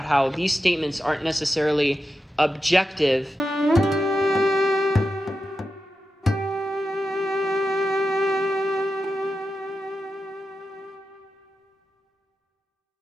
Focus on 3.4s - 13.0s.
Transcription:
Already playing: guzheng C4 D4 E4 G4, horsehead fiddle D4
3.75 guzheng G4, horsehead fiddle G4, frame drum
3.83 guzheng E4
3.92 guzheng G4
4.21 frame drum
4.35 frame drum
4.95 frame drum
5.27 frame drum
5.43 frame drum
5.59 frame drum
6.26 horsehead fiddle G4, guzheng G4, frame drum

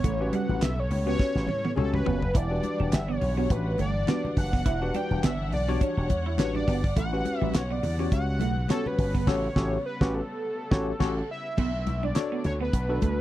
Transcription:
Already playing: string section C#3 G3 B3, analog synth lead C#5
0.04 slap bass A1, clean electric guitar A3, string section A4, kick, closed hi-hat, muted conga, low conga
0.20 tine electric piano C#4 F#4 G4 B4, muted clean electric guitar stroke
0.33 clean electric guitar G3, analog synth lead F#5, closed hi-hat, high conga
0.49 slap bass A1, high conga
0.61 slap bass B1, clean electric guitar B3, analog synth lead E5, snare, clap, closed hi-hat
0.80 analog synth lead C#5
0.90 slap bass C#2, muted clean electric guitar stroke, open hi-hat, muted conga, low conga
1.06 clean electric guitar B3, tine electric piano C#4 F#4 G4 B4, analog synth lead C#5
1.19 clean electric guitar C#4, kick, snare, muted conga
1.35 slap bass A1, muted clean electric guitar stroke, snare
1.47 slap bass A2, high tom, muted conga, high conga
1.65 clean electric guitar B3, high tom
1.76 slap bass C#2, tine electric piano C#4 F#4 G4 C#5, analog synth lead G#4 A4, muted clean electric guitar stroke, mid tom, high conga
1.93 clean electric guitar C#4, analog synth lead B4, mid tom, high conga, low conga
2.05 slap bass F#1, clean electric guitar B3, floor tom, muted conga
2.22 floor tom
2.34 slap bass E1, string section E3 D4 F#5, clean electric guitar E4, analog synth lead D5, kick, closed hi-hat, muted conga, low conga
2.50 tine electric piano D4 F#4 G4 B4
2.63 muted clean electric guitar stroke, closed hi-hat, muted conga, high conga
2.80 slap bass E1, clean electric guitar D4, high conga
2.93 slap bass G1, analog synth lead E5, snare, clap, closed hi-hat, muted conga
3.08 clean electric guitar B3, analog synth lead C#5
3.21 slap bass B1, muted clean electric guitar stroke, open hi-hat, muted conga, low conga
3.37 clean electric guitar B3, tine electric piano D4 F#4 G4 C#5
3.50 slap bass A1, analog synth lead B4, kick, closed hi-hat, muted conga
3.78 slap bass G1, clean electric guitar A3, analog synth lead D5, closed hi-hat, muted conga, high conga
4.07 clean electric guitar B3, tine electric piano D4 F#4 G4 B4, snare, clap, closed hi-hat, high conga
4.24 muted clean electric guitar stroke, high conga, low conga
4.36 slap bass F#1, analog synth lead F#5, kick, open hi-hat, muted conga
4.53 clean electric guitar B3, kick
4.65 slap bass E1, clean electric guitar E4, kick, closed hi-hat, low conga
4.82 tine electric piano D4 F#4 G4 B4, muted clean electric guitar stroke
4.94 clean electric guitar D4, analog synth lead G5, closed hi-hat, muted conga, high conga
5.11 slap bass E1, high conga
5.23 slap bass G1, clean electric guitar B3, analog synth lead E5, snare, clap, closed hi-hat, muted conga
5.52 slap bass B1, analog synth lead D5, muted clean electric guitar stroke, open hi-hat, low conga
5.68 clean electric guitar B3, tine electric piano D4 F#4 G4 C#5
5.81 clean electric guitar D4, analog synth lead C#5, kick, closed hi-hat, muted conga
5.97 slap bass E1, muted clean electric guitar stroke
6.09 slap bass E2, kick, closed hi-hat, high conga
6.26 clean electric guitar E4
6.38 slap bass A1, tine electric piano D4 F#4 G4 B4, analog synth lead C#5, muted clean electric guitar stroke, snare, clap, closed hi-hat, muted conga, high conga
6.55 clean electric guitar D4, analog synth lead D5, high conga, low conga
6.68 slap bass G1, clean electric guitar B3, kick, open hi-hat
6.84 kick
6.96 slap bass A1, string section C#3 G3 B3, clean electric guitar A3, analog synth lead F#5, kick, closed hi-hat, low conga
7.13 tine electric piano C#4 F#4 G4 B4
7.25 muted clean electric guitar stroke, closed hi-hat, high conga
7.39 slap bass A1, clean electric guitar G3, analog synth lead E5, high conga
7.54 slap bass B1, analog synth lead C#5, snare, clap, closed hi-hat, muted conga
7.70 clean electric guitar B3, analog synth lead D5
7.83 slap bass E2, muted clean electric guitar stroke, open hi-hat, low conga
7.99 clean electric guitar B3, tine electric piano C#4 F#4 G4 C#5
8.12 slap bass C#2, analog synth lead F#5, kick, closed hi-hat, muted conga
8.40 slap bass B1, clean electric guitar A3, closed hi-hat, muted conga, high conga
8.68 clean electric guitar B3, tine electric piano C#4 F#4 G4 C#5, analog synth lead A4, snare, clap, closed hi-hat, muted conga, high conga
8.86 analog synth lead B4, muted clean electric guitar stroke, high conga, low conga
8.98 slap bass G1, kick, open hi-hat
9.14 clean electric guitar B3, kick
9.27 slap bass A1, tine electric piano C#4 F#4 G4 A4, analog synth lead C#5, kick, snare, crash
9.56 slap bass A1, tine electric piano C#4 F#4 G4 A4, kick, snare
9.86 analog synth lead B4
10.01 slap bass A1, tine electric piano C#4 F#4 G4 B4, kick, snare
10.15 analog synth lead A4
10.71 slap bass A1, tine electric piano C#4 F#4 G4 C#5, kick, snare
11.00 slap bass A1, tine electric piano C#4 F#4 G4 C#5, kick, snare, crash
11.31 analog synth lead E5
11.57 slap bass B1, string section D3 A3 B3 D4, clean electric guitar B3, kick, crash, muted conga, low conga
11.87 slap bass B1, muted clean electric guitar stroke, closed hi-hat, muted conga, high conga
12.03 clean electric guitar D4, analog synth lead D5, high conga
12.15 tine electric piano D4 F#4 A4 C#5, snare, clap, closed hi-hat, muted conga
12.32 clean electric guitar B3
12.44 slap bass D2, analog synth lead C#5, muted clean electric guitar stroke, closed hi-hat, low conga
12.61 clean electric guitar B3, analog synth lead B4
12.73 slap bass B1, kick, closed hi-hat, muted conga
12.89 tine electric piano D4 F#4 A4 B4
13.01 slap bass D2, clean electric guitar A3, kick, closed hi-hat, high conga

